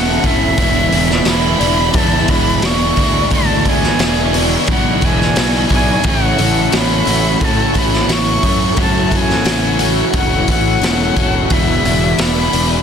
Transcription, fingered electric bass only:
Already playing: E1
0.24 E1
0.58 E1
0.91 E1
1.25 E1
1.60 E1
1.95 E2
2.29 E1
2.62 E1
2.98 D2
3.31 D2
3.99 E1
4.68 B1
5.03 E1
5.36 B1
5.71 B1
6.04 A1
6.39 A1
6.73 A1
7.07 A1
7.41 A2
7.75 A1
8.08 A1
8.43 F#2
8.77 F#2
9.45 A1
10.14 E1
10.48 A1
10.81 E1
11.17 E1
11.51 E1
11.85 E1
12.19 E1
12.54 E1

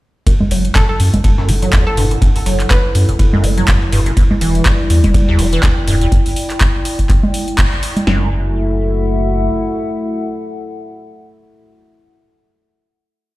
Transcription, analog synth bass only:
0.51 F#1
1.00 F#2
1.14 F#1
1.49 F#1
1.97 F#1
2.46 F#1
2.95 F#2
3.09 F#1
3.44 F#1
3.92 F#1
4.41 E1
4.90 E2
5.04 E1
5.39 E1
5.88 E1
8.07 F#1

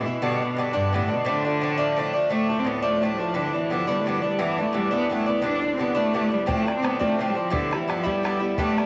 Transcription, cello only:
0.02 A2
0.06 B2
0.23 B2
0.75 G2
0.95 A2
1.13 B2
1.30 D3
2.32 A3
2.59 C4
2.67 B3
2.84 A3
2.90 A3
2.99 A3
3.09 G3 A3
3.19 F3
3.36 D3
3.54 E3
3.65 E3
3.71 F3
3.89 G3
4.01 A3
4.09 G3
4.19 F3
4.24 G3
4.41 E3
4.62 A3
4.78 G3
4.95 B3
5.15 A3
5.30 B3
5.46 D4
5.68 D4
5.73 C4
5.82 B3
5.97 A3
6.34 G3
6.51 A3
6.76 C4
6.85 B3
7.03 A3
7.30 G3
7.38 F3
7.54 D3
7.74 E3
7.89 F3
8.07 G3
8.61 A3

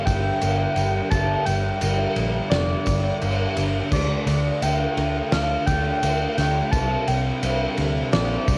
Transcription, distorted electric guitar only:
Already playing: G2
0.06 D3 G3
0.42 G2 D3 G3
0.77 D3 G3
1.11 G2 D3 G3
1.46 D3 G3
1.81 G2 D3 G3
2.87 D3 G3
3.22 G2 D3 G3
3.56 D3 G3
3.92 D3 A3 D4
4.26 A3 D4
4.62 D3 A3 D4
5.67 A3 D4
6.03 D3 A3 D4
6.37 A3 D4
6.72 C3 G3 C4
7.08 G3 C4
7.43 C3 G3 C4
8.47 G3 C4

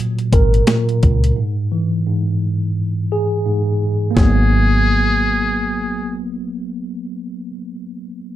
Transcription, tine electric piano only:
Already playing: A#2 F#3
0.33 A#4
0.68 A#2
1.36 G#2
1.72 E3
2.06 G#2
3.12 G#4
3.46 G#2
4.11 A#3
4.17 F#3
4.23 B3

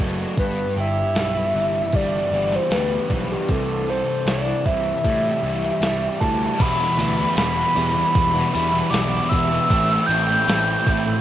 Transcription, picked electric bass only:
0.00 F#1
0.37 G1
0.76 G1
1.15 B1
1.55 G1
1.93 G1
2.32 G1
2.71 D2
3.10 B1
3.49 C2
4.26 C2
4.66 C2
5.05 A2
5.43 C2
5.81 C2
6.21 D2
6.60 E1
6.97 D2
7.37 E1
7.77 E2
8.15 E1
8.55 E1
8.93 B1
9.32 E1
9.70 A1
10.09 A1
10.48 A1
10.87 A1

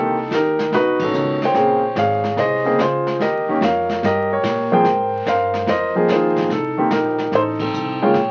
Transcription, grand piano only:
Already playing: D#3 A#3 C4 D#4 G4 A4
0.34 D#4 G4 A#4
0.74 D#4 F#4 B4
1.03 C#4 D#4 A4
1.13 D#3 B3 C#4 A4
1.45 C5 C#5 G5
1.54 C#3 A#3 C4 G#4
1.98 G#4 C#5 F5
2.39 G#4 C5 D#5
2.64 C#3 A#3 C4 G#4
2.80 F4 G#4 C5
3.21 G4 A#4 D#5
3.49 D#3 A#3 C#4 G4
3.63 A#4 C#5 F5
4.05 G4 A#4 D#5
4.32 G4 A#4 C#5
4.72 F3 A#3 C4 G#4 A#4 C5 G5
5.28 A#4 C5 F5
5.69 A#4 C5 D#5
5.95 F3 A#3 C4 G#4
6.11 D#4 F4 C5
6.52 D#4 A4
6.78 D#3 A#3 C4 G4
6.92 D#4 G4 A#4
7.35 D#4 A4 C5
7.62 C4 D#4 A4
8.02 C#3 G#3 A#3 F4 C#5 G5

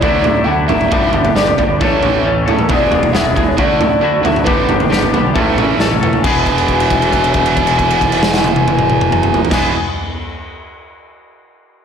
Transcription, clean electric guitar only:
0.02 D3 F#3 A3 D4 E4
0.46 F#3 A3 D4 E4
0.69 A3 D4 E4
0.91 G2 D3 G3 B3 D4 G4
1.13 G3 B3 D4 G4
1.36 G2 D3 G3 B3 D4 G4
1.57 G3 B3 D4 G4
1.79 A2 E3 A3 C#4 A4
2.23 E3 A3 C#4 A4
2.46 A3 C#4 A4
2.68 E2 B2 E3 G#3 B3 G#4
2.91 E3 G#3 B3 G#4
3.13 E2 B2 E3 G#3 B3 G#4
3.36 E3 G#3 B3 G#4
3.57 D3 A3 E4 F#4
4.01 D3 A3 E4 F#4
4.23 A3 E4 F#4
4.45 G2 D3 G3 B3 D4 G4
4.68 G3 B3 D4 G4
4.90 G2 D3 G3 B3 D4 G4
5.12 G3 B3 D4 G4
5.33 A2 E3 A3 C#4 A4
5.79 E3 A3 C#4 A4
6.01 A3 C#4 A4
6.22 E2 B2 E3 G#3 B3
6.27 G#4
9.51 E2 B2 E3 G#3 B3
9.55 G#4

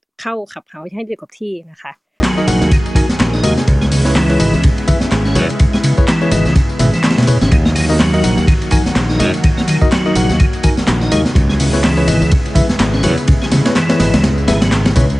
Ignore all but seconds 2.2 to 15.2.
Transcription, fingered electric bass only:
2.48 A#1
2.61 D#2
3.09 muted fingered electric bass stroke
3.20 A#1
3.44 D#2
3.68 C#2
4.40 G#1
4.54 C#2
5.02 muted fingered electric bass stroke
5.12 G#1
5.35 E2
6.32 G#1
6.45 C#2
6.79 G#1
7.41 G#1
7.52 D#2
8.24 A#1
8.37 D#2
8.85 muted fingered electric bass stroke
8.96 A#1
9.20 F#2
10.15 A#1
10.30 D#2
10.78 muted fingered electric bass stroke
10.88 A#1
11.12 D#2
11.35 C#2
12.08 G#1
12.21 C#2
12.70 muted fingered electric bass stroke
12.80 G#1
13.04 E2
14.00 G#1
14.13 C#2
14.48 G#1
14.96 C#2

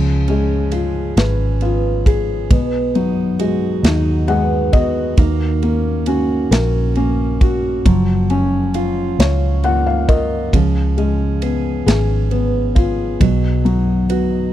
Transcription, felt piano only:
Already playing: C#3
0.29 G#3
0.72 F4
1.18 B4
1.62 F4
2.07 G#4
2.51 B2
2.95 F#3
3.39 G#3
3.84 D#4
4.28 G#3 F#5
4.73 B3 D#5
5.18 D#3
5.63 A#3
6.07 C#4
6.51 A#4
6.97 C#4
7.41 F#4
7.86 F#3
8.30 C#4
8.75 F4
9.20 C#5
9.64 F4 F#5
9.87 F5
10.08 A#4 D#5
10.54 C#3
10.97 G#3
11.42 B3
11.86 G#4
12.31 B3
12.75 F4
13.20 B2
13.65 F#3
14.10 B3

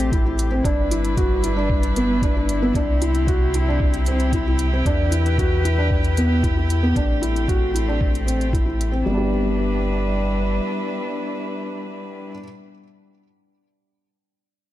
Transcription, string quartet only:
Already playing: A3 C4 G4
0.65 G3 D4 E4 B4
2.74 C3 C4 G4
4.86 E3 B4
6.96 A3 C4
9.07 G3 D4 E4 B4

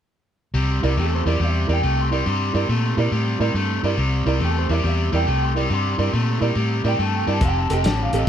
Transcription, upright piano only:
0.83 E4 A#4 D5
1.25 E4 A#4 D5
1.67 E4 A#4 D5
2.10 E4 A#4 D5
2.53 E4 A#4 D5
2.97 E4 A#4 D5
3.39 E4 A#4 D5
3.83 E4 A#4 D5
4.26 E4 A#4 D5
4.69 E4 A#4 E5
5.12 E4 A#4 D5
5.55 E4 A#4 D5
5.97 E4 A#4 D5
6.40 E4 A#4 D5
6.84 E4 A#4 D5
7.26 E4 A#4 D5
7.70 G4 A4 D#5
8.13 G4 A4 D#5

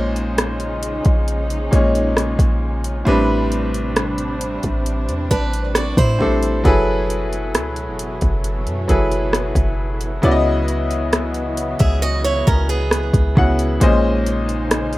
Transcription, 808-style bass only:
Already playing: A#1
1.06 A#1
1.73 A#1
2.39 A#1
3.07 A1
4.64 A1
5.08 E2
5.31 A1
5.97 A2
6.21 A1
6.65 F#1
7.55 C#2
7.88 F#1
8.22 F#1
8.67 F#2
8.89 F#1
9.55 F#1
10.23 C#2
11.80 C#2
12.48 C#2
13.14 C#2
13.37 C#2
13.82 A#1

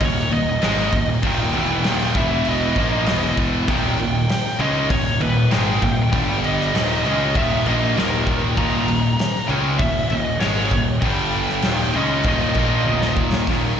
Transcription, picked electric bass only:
0.01 D#1
0.33 D#1
0.63 G#1
0.93 D#1
1.23 D#1
1.54 E1
1.85 D#1
2.15 E1
2.76 A#1
3.07 E1
3.69 D#1
3.99 D#1
4.59 C#2
4.90 D#1
5.21 D#1
5.52 G#1
5.83 D#1
6.13 G1
6.75 D#1
7.05 C#2
7.35 D#1
7.66 A#1
7.97 D#1
8.57 D#1
8.88 D#1
9.49 C#2
9.79 D#1
10.11 D#1
10.41 G#1
10.71 D#1
11.02 G1
11.64 D#1
11.94 C#2
12.24 D#1
12.55 A#1
12.87 D#1
13.48 D#1

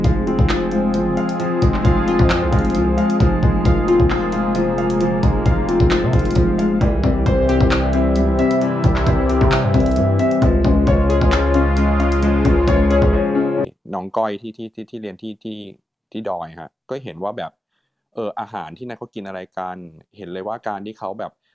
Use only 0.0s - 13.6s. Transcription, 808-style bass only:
0.04 F1
0.39 F1
0.95 G1
1.07 F1
1.62 F1
1.85 F1
2.19 F2
2.42 C2
2.52 F1
2.75 C2
3.20 F1
3.43 F1
3.65 F1
4.00 F1
5.23 F1
5.46 F1
5.80 F1
6.03 C3
6.13 F1
6.36 F1
6.81 C2
7.04 C2
7.26 C2
7.61 C2
8.16 C#2
8.28 C2
8.84 C2
9.07 C2
9.41 C3
9.64 G2
9.74 C2
9.97 G2
10.42 C#2
10.65 C#2
10.87 C#2
11.21 C#2
12.45 C#2
12.68 C#2
13.02 C#2

